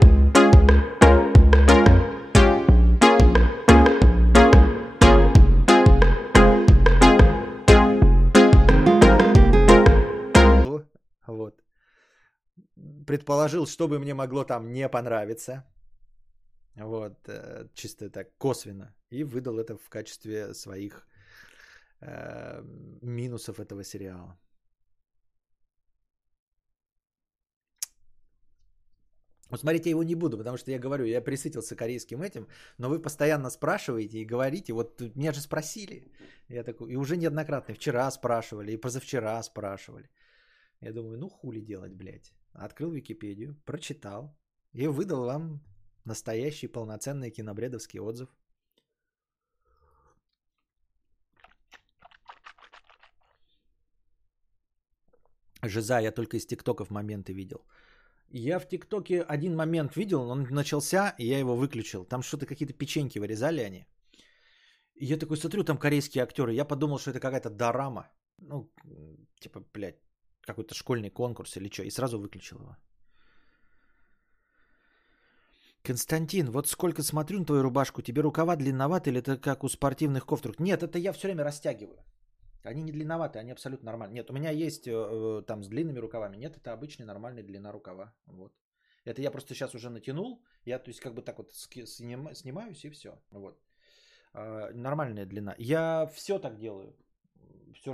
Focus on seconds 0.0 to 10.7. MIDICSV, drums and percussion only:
0, 0, Header, 1, 2, 480
1, 0, Start_track
1, 0, Key_signature, -4, "minor"
1, 0, Tempo, 666667
1, 14, Time_signature, 4, 2, 24, 8
1, 7669, End_track
2, 0, Start_track
2, 0, Title_t, "Drums"
2, 14, Note_on_c, 9, 36, 117
2, 86, Note_off_c, 9, 36, 0
2, 254, Note_on_c, 9, 42, 72
2, 326, Note_off_c, 9, 42, 0
2, 382, Note_on_c, 9, 36, 90
2, 454, Note_off_c, 9, 36, 0
2, 494, Note_on_c, 9, 37, 79
2, 566, Note_off_c, 9, 37, 0
2, 735, Note_on_c, 9, 42, 77
2, 736, Note_on_c, 9, 37, 97
2, 807, Note_off_c, 9, 42, 0
2, 808, Note_off_c, 9, 37, 0
2, 973, Note_on_c, 9, 36, 93
2, 1045, Note_off_c, 9, 36, 0
2, 1101, Note_on_c, 9, 37, 88
2, 1173, Note_off_c, 9, 37, 0
2, 1214, Note_on_c, 9, 42, 70
2, 1286, Note_off_c, 9, 42, 0
2, 1340, Note_on_c, 9, 37, 86
2, 1341, Note_on_c, 9, 36, 87
2, 1412, Note_off_c, 9, 37, 0
2, 1413, Note_off_c, 9, 36, 0
2, 1692, Note_on_c, 9, 42, 81
2, 1693, Note_on_c, 9, 36, 86
2, 1764, Note_off_c, 9, 42, 0
2, 1765, Note_off_c, 9, 36, 0
2, 2174, Note_on_c, 9, 42, 69
2, 2246, Note_off_c, 9, 42, 0
2, 2302, Note_on_c, 9, 36, 89
2, 2374, Note_off_c, 9, 36, 0
2, 2415, Note_on_c, 9, 37, 78
2, 2487, Note_off_c, 9, 37, 0
2, 2655, Note_on_c, 9, 42, 74
2, 2656, Note_on_c, 9, 37, 95
2, 2727, Note_off_c, 9, 42, 0
2, 2728, Note_off_c, 9, 37, 0
2, 2781, Note_on_c, 9, 37, 90
2, 2853, Note_off_c, 9, 37, 0
2, 2893, Note_on_c, 9, 36, 92
2, 2965, Note_off_c, 9, 36, 0
2, 3135, Note_on_c, 9, 42, 72
2, 3207, Note_off_c, 9, 42, 0
2, 3260, Note_on_c, 9, 37, 87
2, 3261, Note_on_c, 9, 36, 91
2, 3332, Note_off_c, 9, 37, 0
2, 3333, Note_off_c, 9, 36, 0
2, 3612, Note_on_c, 9, 42, 80
2, 3613, Note_on_c, 9, 36, 85
2, 3613, Note_on_c, 9, 37, 94
2, 3684, Note_off_c, 9, 42, 0
2, 3685, Note_off_c, 9, 36, 0
2, 3685, Note_off_c, 9, 37, 0
2, 3854, Note_on_c, 9, 36, 122
2, 3926, Note_off_c, 9, 36, 0
2, 4093, Note_on_c, 9, 42, 70
2, 4165, Note_off_c, 9, 42, 0
2, 4221, Note_on_c, 9, 36, 84
2, 4293, Note_off_c, 9, 36, 0
2, 4334, Note_on_c, 9, 37, 80
2, 4406, Note_off_c, 9, 37, 0
2, 4574, Note_on_c, 9, 42, 71
2, 4575, Note_on_c, 9, 37, 95
2, 4646, Note_off_c, 9, 42, 0
2, 4647, Note_off_c, 9, 37, 0
2, 4812, Note_on_c, 9, 36, 86
2, 4884, Note_off_c, 9, 36, 0
2, 4940, Note_on_c, 9, 37, 88
2, 5012, Note_off_c, 9, 37, 0
2, 5054, Note_on_c, 9, 42, 71
2, 5126, Note_off_c, 9, 42, 0
2, 5180, Note_on_c, 9, 37, 84
2, 5181, Note_on_c, 9, 36, 88
2, 5252, Note_off_c, 9, 37, 0
2, 5253, Note_off_c, 9, 36, 0
2, 5531, Note_on_c, 9, 42, 85
2, 5532, Note_on_c, 9, 36, 85
2, 5603, Note_off_c, 9, 42, 0
2, 5604, Note_off_c, 9, 36, 0
2, 6013, Note_on_c, 9, 42, 70
2, 6085, Note_off_c, 9, 42, 0
2, 6141, Note_on_c, 9, 36, 91
2, 6213, Note_off_c, 9, 36, 0
2, 6254, Note_on_c, 9, 37, 80
2, 6326, Note_off_c, 9, 37, 0
2, 6495, Note_on_c, 9, 42, 76
2, 6496, Note_on_c, 9, 37, 99
2, 6567, Note_off_c, 9, 42, 0
2, 6568, Note_off_c, 9, 37, 0
2, 6621, Note_on_c, 9, 37, 95
2, 6693, Note_off_c, 9, 37, 0
2, 6733, Note_on_c, 9, 36, 93
2, 6805, Note_off_c, 9, 36, 0
2, 6974, Note_on_c, 9, 42, 73
2, 7046, Note_off_c, 9, 42, 0
2, 7101, Note_on_c, 9, 36, 90
2, 7101, Note_on_c, 9, 37, 87
2, 7173, Note_off_c, 9, 36, 0
2, 7173, Note_off_c, 9, 37, 0
2, 7452, Note_on_c, 9, 42, 80
2, 7453, Note_on_c, 9, 37, 89
2, 7524, Note_off_c, 9, 42, 0
2, 7525, Note_off_c, 9, 37, 0
2, 7669, End_track
0, 0, End_of_file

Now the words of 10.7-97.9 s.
его, вот. Предположил, что бы мне могло там не понравиться. Вот, э, чисто так косвенно. И выдал это в качестве своих э, минусов этого сериала. Вот смотрите, я его не буду, потому что я говорю, я присытился корейским этим, но вы постоянно спрашиваете и говорите, вот меня же спросили. Я такой, и уже неоднократно, вчера спрашивали, и позавчера спрашивали. Я думаю, ну хули делать, блядь. Открыл Википедию, прочитал и выдал вам настоящий полноценный кинобредовский отзыв. Жиза я только из тиктоков моменты видел. Я в ТикТоке один момент видел, он начался, и я его выключил. Там что-то какие-то печеньки вырезали они. Я такой смотрю, там корейские актеры. Я подумал, что это какая-то дорама. Ну, типа, блядь, какой-то школьный конкурс или что. И сразу выключил его. Константин, вот сколько смотрю на твою рубашку, тебе рукава длинноваты или это как у спортивных кофтрук? Нет, это я все время растягиваю. Они не длинноваты, они абсолютно нормальные. Нет, у меня есть э, э, там с длинными рукавами. Нет, это обычная нормальная длина рукава. Вот. Это я просто сейчас уже натянул. Я, то есть, как бы так вот снимаюсь и все. Вот. А, нормальная длина. Я все так делаю. Все,